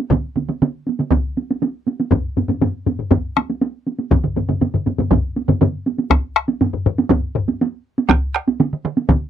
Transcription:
0.11 taiko, taiko mid, taiko high
0.36 taiko mid, taiko high
0.49 taiko mid, taiko high
0.62 taiko mid, taiko high
0.87 taiko high
0.99 taiko mid, taiko high
1.11 taiko, taiko mid, taiko high
1.37 taiko high
1.51 taiko high
1.63 taiko high
1.88 taiko high
2.00 taiko high
2.11 taiko, taiko low-mid, taiko high
2.37 taiko low-mid, taiko high
2.49 taiko low-mid, taiko high
2.61 taiko low-mid, taiko high
2.86 taiko low-mid, taiko high
2.99 taiko low-mid
3.11 taiko, taiko low-mid, taiko high
3.37 taiko rim, taiko high
3.50 taiko high
3.61 taiko high
3.87 taiko high
3.99 taiko high
4.11 taiko, taiko low-mid, taiko mid, taiko high
4.24 taiko low-mid, taiko mid
4.36 taiko low-mid, taiko mid, taiko high
4.49 taiko low-mid, taiko mid, taiko high
4.61 taiko low-mid, taiko mid, taiko high
4.74 taiko low-mid, taiko mid
4.86 taiko low-mid, taiko mid, taiko high
4.98 taiko low-mid, taiko mid, taiko high
5.11 taiko, taiko low-mid, taiko mid, taiko high
5.36 taiko high
5.49 taiko low-mid, taiko mid, taiko high
5.61 taiko low-mid, taiko mid, taiko high
5.86 taiko high
5.98 taiko high
6.10 taiko rim, taiko, taiko high
6.36 taiko rim
6.48 taiko high
6.61 taiko low-mid, taiko high
6.74 taiko low-mid
6.86 taiko low-mid
6.98 taiko high
7.10 taiko, taiko low-mid, taiko high
7.35 taiko low-mid
7.48 taiko high
7.61 taiko high
7.98 taiko high
8.09 taiko rim, taiko, taiko high
8.35 taiko rim
8.48 taiko high
8.60 taiko mid, taiko high
8.73 taiko mid
8.85 taiko mid
8.97 taiko high
9.09 taiko, taiko mid, taiko high

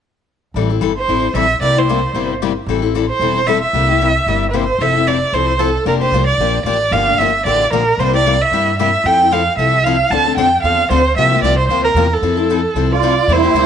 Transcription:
0.54 A1 E3 G3 C4 E4 A4
0.69 C4 E4 A4
0.81 G1 E3 G3 C4 E4 A4
0.97 C5
1.08 A1 E3 G3 C4 E4 A4
1.34 A#1 E3 G3 C4 E4 A4 E5
1.61 C2 C3 G3 A#3 E4 G4 D5
1.76 A#3 E4 G4 C5
1.89 C3 G3 A#3 E4 G4
2.13 G1 C3 G3 A#3 E4 G4
2.42 C3 G3 A#3 E4 G4
2.66 A1 E3 G3 C4 E4 A4
2.82 C4 E4 A4
2.95 E3 G3 C4 E4 A4
3.09 C5
3.19 E1 E3 G3 C4 E4 A4
3.47 E3 G3 C4 E4 A4 E5
3.62 E5
3.73 C2 C3 G3 A#3 E4 G4
3.89 A#3 E4 G4
4.01 C3 G3 A#3 E4 G4
4.26 G1 C3 G3 A#3 E4 G4
4.50 C3 G3 A#3 E4 G4 B4
4.55 C5
4.78 F1 F3 C4 E4 A4 E5
4.95 C4 E4 A4
5.07 F3 C4 E4 A4 D5
5.33 C2 F3 C4 E4 A4 C5
5.59 F3 C4 E4 A4
5.86 F1 F3 A#3 D4 G4 A#4
6.01 A#3 D4 G4 C5
6.12 C2 F3 A#3 D4 G4
6.27 D5
6.38 A#1 F3 A#3 D4 G4
6.64 A1 F3 A#3 D4 G4 D5
6.91 G1 D3 F3 A#3 D4 G4 F5
7.08 A#3 D4 G4
7.19 G1 D3 F3 A#3 D4 G4 E5
7.45 A1 D3 F3 A#3 D4 G4 D5
7.71 A#1 D3 F3 A#3 D4 G4 A#4
7.98 C2 C3 G3 A#3 E4 G4 C5
8.13 A#3 E4 G4 D5
8.26 C3 G3 A#3 E4 G4
8.41 E5
8.51 G2 C3 G3 A#3 E4 G4
8.79 C3 G3 A#3 E4 G4 E5
9.04 F2 F3 C4 E4 A4 G5
9.21 C4 E4 A4
9.32 F3 C4 E4 A4 F5
9.56 C2 F3 C4 E4 A4 E5
9.84 F3 C4 E4 A4 F5
10.10 D2 D3 F3 C4 D4 A4 A5
10.26 C4 D4 A4
10.37 F2 D3 F3 C4 D4 A4 G5
10.63 E2 D3 F3 C4 D4 A4 F5
10.90 D2 D3 F3 C4 D4 A4 C5
11.16 C2 C3 F3 A#3 F4 G4 E5
11.32 A#3 F4 G4
11.42 C2 C3 F3 A#3 F4 G4 D5
11.58 C5
11.69 D2 C3 F3 A#3 F4 G4 C5
11.84 A#4
11.94 E2 C3 F3 A#3 F4 G4
12.13 A4
12.22 F2 F3 C4 E4 A4
12.37 C4 E4 A4
12.50 F3 C4 E4 A4
12.74 C2 F3 C4 E4 A4
12.92 F4 D5
13.03 F3 C4 E4 A4
13.27 E2 C3 G3 A#3 E4 G4
13.32 C5
13.43 A#3 E4 G4
13.54 D2 C3 G3 A#3 E4 G4

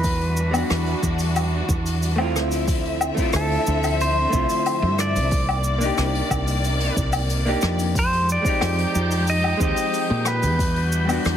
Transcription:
Already playing: E2 B4
0.04 E3 G3 D4 F#4, kick, open hi-hat, cabasa
0.21 open hi-hat
0.37 cabasa
0.51 G3 B3, open hi-hat, cabasa, low woodblock
0.56 D4 F#4
0.70 E2, cross-stick, open hi-hat, cabasa
0.86 open hi-hat
1.03 E2, kick, cabasa
1.19 open hi-hat, cabasa
1.36 open hi-hat, cabasa, low woodblock
1.69 E2, kick, cabasa
1.86 open hi-hat, cabasa
2.02 open hi-hat, cabasa
2.16 A3 C4, low woodblock
2.21 E4 F4
2.35 D2 D3 F3 C4 E5, cross-stick, cabasa
2.51 open hi-hat, cabasa
2.68 kick, open hi-hat, cabasa
2.85 open hi-hat
3.01 cabasa, low woodblock
3.15 A3 C4, kick, open hi-hat, cabasa
3.19 E4 F4
3.33 D2 A4, cross-stick, open hi-hat, cabasa
3.51 open hi-hat
3.67 D2, cabasa
3.83 open hi-hat, cabasa, low woodblock
4.00 C5, open hi-hat, cabasa
4.30 C2 A3 C4, kick, cabasa
4.34 E4 F4
4.49 open hi-hat, cabasa
4.65 open hi-hat, cabasa, low woodblock
4.82 G2
4.99 D5, cross-stick, cabasa
5.15 C2, open hi-hat, cabasa
5.31 C3 D#3 A#3 D5, kick, open hi-hat, cabasa
5.48 open hi-hat, low woodblock
5.64 cabasa
5.78 A#3 D4, open hi-hat, cabasa
5.83 D#4 G4
5.98 C2, cross-stick, open hi-hat, cabasa
6.15 open hi-hat
6.30 C2, kick, cabasa, low woodblock
6.47 open hi-hat, cabasa
6.64 open hi-hat, cabasa
6.80 open hi-hat
6.97 C2, kick, cabasa
7.13 open hi-hat, cabasa, low woodblock
7.30 open hi-hat, cabasa
7.45 A#3 D4 D#4 G4, open hi-hat
7.62 F2, cross-stick, cabasa
7.79 open hi-hat, cabasa
7.95 F3 G#3 D#4 G4 C5 G6, kick, open hi-hat, cabasa
8.12 open hi-hat
8.29 D5, cabasa
8.42 G#3 C4, kick, open hi-hat, cabasa
8.47 D#4 G4
8.61 F2, cross-stick, open hi-hat, cabasa, low woodblock
8.78 open hi-hat
8.95 F2, cabasa
9.11 open hi-hat, cabasa
9.27 D#5, open hi-hat, cabasa
9.44 low woodblock
9.57 D#2 G#3 C4, kick, cabasa
9.62 D#4 G4 D#5
9.76 open hi-hat, cabasa
9.93 open hi-hat, cabasa
10.10 A#2
10.25 B4, cross-stick, cabasa, low woodblock
10.43 E2, open hi-hat, cabasa
10.59 E3 G3 D4 F#4, kick, open hi-hat, cabasa
10.76 open hi-hat
10.92 cabasa
11.05 G3 B3, low woodblock
11.09 D4 F#4, open hi-hat, cabasa
11.25 E2, cross-stick, open hi-hat, cabasa

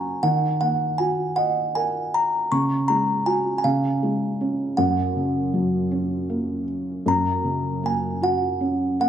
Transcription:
Already playing: F#2 C#3 A#3 C#4 F#4 G#5
0.23 D#3 F#5
0.61 A#3 F#5
0.98 F#4 G#5
1.36 D#5 F#5
1.75 A#4 G#5
2.14 A#5
2.52 C#3 C#6
2.88 G#3 A#5
3.26 F#4 G#5
3.58 G#5
3.64 C#3 F5
4.03 G#3
4.41 C#4
4.77 F#2 F#5
5.16 C#3
5.54 F#3
5.91 C#4
6.30 A#3
7.06 F#2 A#5
7.44 C#3
7.83 A#3 G#5
8.22 F#4 F#5
8.61 C#4
9.00 A#3 F#5

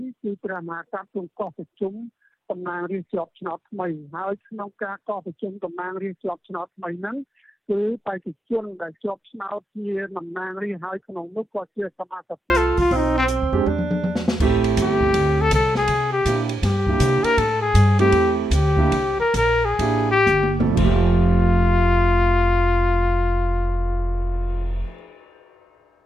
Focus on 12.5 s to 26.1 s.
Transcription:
Already playing: C2 F4
12.55 A4, closed hi-hat
12.77 C2 F4, kick, open hi-hat
12.91 B1 C4, kick, open hi-hat
12.96 D#4
13.18 C4
13.28 closed hi-hat
13.42 D2
13.52 F2 G#3 C4 D4 G4
13.66 E2 D4
13.78 mid tom
13.91 mid tom
14.04 mid tom
14.16 snare
14.28 snare
14.40 A1 A3 C4 E4 G4, kick, crash
14.64 ride
14.77 G1, kick, hi-hat pedal, ride
14.82 G4
15.01 kick
15.14 D2, kick, ride
15.41 A4
15.51 C2 A4, kick, hi-hat pedal, ride
15.75 G#4, snare
15.88 C3, kick, ride
16.13 G4
16.26 A#2 A#3 D4 E4 G4, kick, hi-hat pedal, ride
16.49 ride
16.62 G2 G4, kick, snare, ride
16.87 A#3 D4 E4 G4, kick
17.00 C3, kick, hi-hat pedal, ride
17.23 A#4, muted upright bass stroke, ride
17.37 A2 A4, kick, ride
17.62 G#4
17.74 G2, kick, hi-hat pedal, ride
17.99 A3 C4 E4 G4, ride
18.12 E2, kick, ride
18.51 D2, kick, hi-hat pedal, ride
18.55 G4
18.77 A#3 D4 E4 G4, kick
18.92 C2, kick, ride
19.19 A#4, muted upright bass stroke
19.34 A#1 A#4, kick, hi-hat pedal, ride
19.65 G#4
19.79 A1 A#3 D4 E4 G4, kick, ride
20.11 G4
20.26 G1, hi-hat pedal, high tom
20.43 high tom
20.60 F2 A3 C4 E4 A4, high tom
20.73 F1 F2 F3
20.77 A3 F4, kick, crash
20.82 G4 E5
21.11 cymbal swell

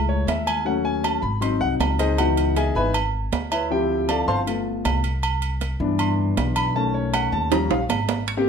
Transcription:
Already playing: C#2 G#3 A3 E4
0.09 C#5
0.27 D#2 E5, low timbale, low agogo
0.47 G#5, low agogo
0.65 F#3 A3 C#4 F#5
0.85 G#5
1.04 A5, low timbale, low agogo
1.22 G#1 B5
1.41 F#3 C4 D#4 C6, low agogo
1.61 C2 F#5
1.80 C#2, low timbale, low agogo
1.99 D#4 G#4 C5 D#5, low agogo
2.18 E3 B3 D#4 F#4 F#5, low agogo
2.37 low agogo
2.56 G#4 D#5 E5 G#5, low timbale, low agogo
2.75 G#1 E3 B3 D#4 B4 E5 G#5 B5
2.94 low agogo
3.32 D2, low timbale, low agogo
3.52 E4 B4 C#5 E5, low agogo
3.70 F3 C4 E4 G4 G5
4.09 A4 D5 F5 A5, low timbale, low agogo
4.28 G1 C5 F5 A5 C6
4.47 A3 B3 F4, low agogo
4.85 C2, low timbale, low agogo
5.04 low agogo
5.23 low agogo
5.42 low agogo
5.61 low timbale, low agogo
5.80 G2 E3 B3 D4
5.99 C6, low agogo
6.37 B1, low timbale, low agogo
6.56 B5, low agogo
6.75 D#3 A3 C#4 A5
6.94 C#5
7.14 F#5, low timbale, low agogo
7.32 D#2 A5
7.51 F3 G3 C#4 A#5, high timbale, low agogo
7.70 A#1 F5, high timbale
7.89 G#1, low timbale, low agogo
8.09 low timbale, low agogo
8.28 high timbale
8.37 A#3 C4 G4

